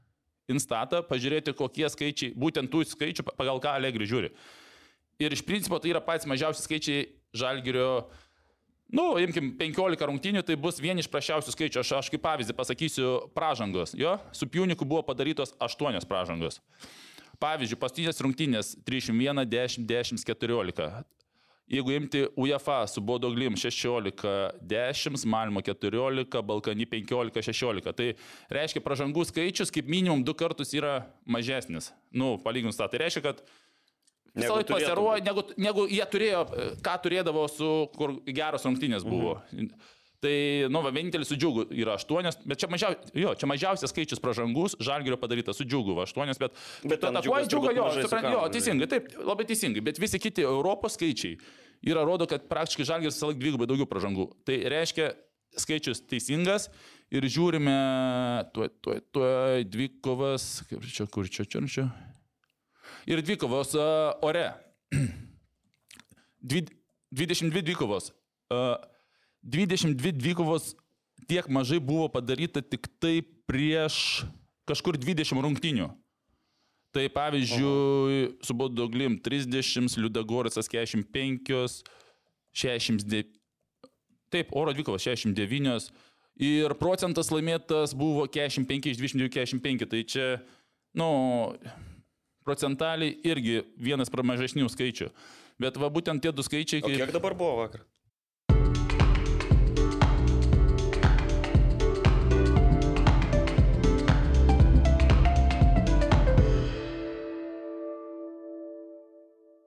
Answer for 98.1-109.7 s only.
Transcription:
98.49 98.85 E1 loud
98.49 99.74 D4 medium
98.49 106.37 E4 medium
98.49 99.74 F#4 medium
98.49 99.74 G4 medium
98.49 99.74 A4 loud
98.49 kick loud
98.49 closed hi-hat medium
98.49 shaker medium
98.65 shaker soft
98.75 106.38 A4 medium
98.75 open hi-hat loud
98.90 99.23 E1 medium
98.90 finger snap medium
98.90 closed hi-hat medium
98.90 shaker medium
99.00 kick loud
99.00 clap loud
99.00 closed hi-hat medium
99.00 shaker medium
99.15 finger snap medium
99.15 shaker soft
99.26 99.38 E1 loud
99.26 open hi-hat medium
99.40 finger snap medium
99.40 closed hi-hat medium
99.40 shaker medium
99.51 kick loud
99.51 closed hi-hat medium
99.51 shaker medium
99.67 shaker soft
99.77 99.89 E1 medium
99.77 100.50 D4 medium
99.77 100.50 F#4 medium
99.77 100.50 G4 medium
99.77 100.50 A4 medium
99.77 open hi-hat loud
99.91 closed hi-hat medium
99.91 shaker medium
100.02 kick loud
100.02 clap loud
100.02 closed hi-hat medium
100.02 shaker medium
100.17 100.50 B1 medium
100.17 shaker soft
100.22 106.38 D5 medium
100.28 open hi-hat medium
100.42 closed hi-hat medium
100.42 shaker medium
100.53 100.89 E1 loud
100.53 101.77 D4 medium
100.53 101.77 F#4 medium
100.53 101.78 G4 medium
100.53 101.78 A4 medium
100.53 kick loud
100.53 closed hi-hat medium
100.53 shaker medium
100.68 shaker soft
100.78 open hi-hat loud
100.93 101.26 E1 medium
100.93 finger snap medium
100.93 closed hi-hat medium
100.93 shaker medium
101.04 kick loud
101.04 clap loud
101.04 closed hi-hat medium
101.04 shaker medium
101.18 finger snap medium
101.18 shaker soft
101.29 101.41 E1 loud
101.29 open hi-hat loud
101.44 finger snap medium
101.44 closed hi-hat medium
101.44 shaker medium
101.55 kick loud
101.55 closed hi-hat medium
101.55 shaker medium
101.70 shaker soft
101.80 101.92 E1 medium
101.80 102.28 D4 medium
101.80 102.28 F#4 medium
101.80 102.28 G4 medium
101.80 102.28 A4 medium
101.80 open hi-hat loud
101.95 closed hi-hat medium
101.95 shaker medium
102.05 kick loud
102.05 clap loud
102.05 closed hi-hat medium
102.05 shaker medium
102.20 102.53 B1 medium
102.20 shaker soft
102.31 102.54 D4 loud
102.31 102.54 F#4 medium
102.31 102.54 G4 medium
102.31 102.54 B4 loud
102.31 open hi-hat medium
102.46 closed hi-hat medium
102.46 shaker medium
102.56 102.92 F1 loud
102.56 106.64 C4 medium
102.56 103.81 D4 medium
102.56 103.81 G4 medium
102.56 103.81 A4 loud
102.56 106.64 C5 medium
102.56 102.87 F5 loud
102.56 kick loud
102.56 closed hi-hat medium
102.56 high bongo medium
102.56 shaker medium
102.71 high conga loud
102.71 shaker soft
102.82 open hi-hat loud
102.96 103.29 F1 medium
102.96 finger snap medium
102.96 closed hi-hat medium
102.96 high bongo soft
102.96 shaker medium
103.07 kick loud
103.07 clap loud
103.07 closed hi-hat soft
103.07 shaker medium
103.22 finger snap medium
103.22 high bongo medium
103.22 shaker soft
103.33 103.45 F1 loud
103.33 103.53 D5 medium
103.33 open hi-hat medium
103.33 high conga medium
103.47 finger snap medium
103.47 closed hi-hat medium
103.47 shaker medium
103.58 kick loud
103.58 closed hi-hat medium
103.58 high bongo soft
103.58 shaker medium
103.73 low conga medium
103.73 shaker soft
103.83 103.95 F1 medium
103.83 104.57 D4 medium
103.83 104.57 G4 medium
103.83 104.57 A4 medium
103.83 open hi-hat loud
103.83 high bongo medium
103.98 closed hi-hat medium
103.98 shaker medium
104.09 kick loud
104.09 clap loud
104.09 closed hi-hat medium
104.09 high conga medium
104.09 shaker medium
104.23 104.57 C2 medium
104.23 high bongo soft
104.23 shaker soft
104.34 open hi-hat loud
104.49 104.78 G5 medium
104.49 closed hi-hat medium
104.49 high bongo medium
104.49 shaker medium
104.60 104.95 C2 loud
104.60 105.84 D4 medium
104.60 105.84 E4 medium
104.60 105.84 B4 medium
104.60 kick loud
104.60 closed hi-hat medium
104.60 shaker medium
104.74 high conga medium
104.74 shaker soft
104.85 105.16 E5 loud
104.85 open hi-hat loud
104.85 high bongo medium
105.00 105.33 C2 medium
105.00 finger snap medium
105.00 closed hi-hat medium
105.00 shaker medium
105.11 kick loud
105.11 clap loud
105.11 closed hi-hat medium
105.11 high bongo medium
105.11 shaker medium
105.25 105.44 F5 loud
105.25 finger snap medium
105.25 shaker soft
105.36 105.48 C2 loud
105.36 open hi-hat loud
105.50 105.70 F5 medium
105.50 finger snap medium
105.50 closed hi-hat medium
105.50 high bongo soft
105.50 shaker medium
105.61 kick loud
105.61 closed hi-hat soft
105.61 shaker medium
105.76 105.95 E5 medium
105.76 high bongo medium
105.76 low conga medium
105.76 shaker soft
105.87 105.99 G1 loud
105.87 106.36 D4 medium
105.87 106.38 E4 medium
105.87 106.38 B4 medium
105.87 open hi-hat loud
106.02 106.21 D5 medium
106.02 closed hi-hat medium
106.02 shaker medium
106.12 kick loud
106.12 clap loud
106.12 closed hi-hat soft
106.12 high bongo medium
106.12 high conga loud
106.12 shaker medium
106.27 106.37 G1 medium
106.27 106.38 C5 medium
106.27 shaker soft
106.38 106.61 E1 loud
106.38 106.57 D4 medium
106.38 108.37 E4 medium
106.38 106.57 F#4 medium
106.38 106.57 G4 medium
106.38 106.58 A4 loud
106.38 106.57 B4 medium
106.38 kick loud
106.38 crash medium
106.38 high bongo medium
106.46 108.37 A4 medium
106.80 108.63 D5 medium

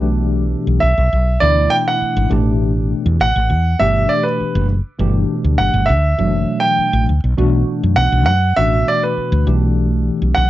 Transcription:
0.00 0.54 B1 medium
0.00 0.87 B2 medium
0.00 0.88 E3 medium
0.00 0.88 A3 medium
0.00 0.88 D4 medium
0.00 0.88 G4 medium
0.67 0.79 B1 medium
0.80 0.95 B1 medium
0.80 1.42 E5 medium
0.98 1.09 B1 medium
1.13 1.37 B1 medium
1.40 1.66 D2 medium
1.40 2.28 B2 medium
1.40 2.28 E3 medium
1.40 2.29 A3 medium
1.40 2.29 D4 medium
1.40 2.31 E4 medium
1.40 1.68 D5 medium
1.70 1.75 G5 medium
1.88 2.28 F#5 medium
2.02 muted fretless electric bass stroke soft
2.17 2.28 G#1 loud
2.29 2.92 A1 loud
2.29 3.25 B2 medium
2.29 3.25 E3 medium
2.29 3.26 A3 medium
2.29 3.26 D4 medium
2.29 3.26 G4 medium
3.06 3.18 E2 medium
3.20 3.33 A1 medium
3.20 3.82 F#5 medium
3.36 3.51 A1 medium
3.50 3.74 E2 medium
3.79 4.05 G1 medium
3.79 4.72 B2 medium
3.79 4.72 E3 medium
3.79 4.72 A3 medium
3.79 4.72 D4 medium
3.79 4.72 G4 medium
3.79 4.10 E5 medium
4.09 4.23 D5 medium
4.23 4.65 B4 medium
4.40 muted fretless electric bass stroke soft
4.55 4.79 F#1 loud
4.99 5.24 G1 medium
4.99 5.91 B2 medium
4.99 5.91 E3 medium
4.99 5.91 A3 medium
4.99 5.92 D4 medium
4.99 5.92 G4 medium
5.44 5.56 D2 medium
5.58 5.71 G1 medium
5.58 5.89 F#5 medium
5.74 5.90 G1 medium
5.86 6.13 D2 medium
5.86 6.64 E5 medium
6.18 6.43 F#1 medium
6.18 7.10 B2 medium
6.18 7.11 E3 medium
6.18 7.11 F#3 medium
6.18 7.11 A3 medium
6.18 7.11 D4 medium
6.60 7.03 G5 medium
6.79 muted fretless electric bass stroke soft
6.93 7.05 A1 medium
7.09 7.22 D2 medium
7.24 7.36 B1 medium
7.37 7.63 B1 medium
7.37 8.30 B2 medium
7.37 8.30 E3 medium
7.37 8.30 A3 medium
7.37 8.30 D4 medium
7.37 8.30 F#4 medium
7.83 7.95 F#2 medium
7.96 8.09 B1 medium
7.96 8.24 F#5 medium
8.12 8.28 B1 medium
8.26 8.52 F#2 medium
8.26 8.57 F#5 medium
8.56 8.82 A1 medium
8.56 9.45 B2 medium
8.56 9.45 E3 medium
8.56 9.45 A3 medium
8.56 9.46 D4 medium
8.56 9.47 F#4 medium
8.56 8.87 E5 loud
8.88 9.02 D5 medium
9.03 9.44 B4 medium
9.17 muted fretless electric bass stroke soft
9.32 9.44 D2 medium
9.46 10.09 B1 loud
9.46 10.42 B2 medium
9.46 10.42 E3 medium
9.46 10.42 A3 medium
9.46 10.43 D4 medium
9.46 10.43 G4 medium
10.22 10.34 B1 medium
10.35 10.49 B1 medium
10.35 10.49 F#5 medium

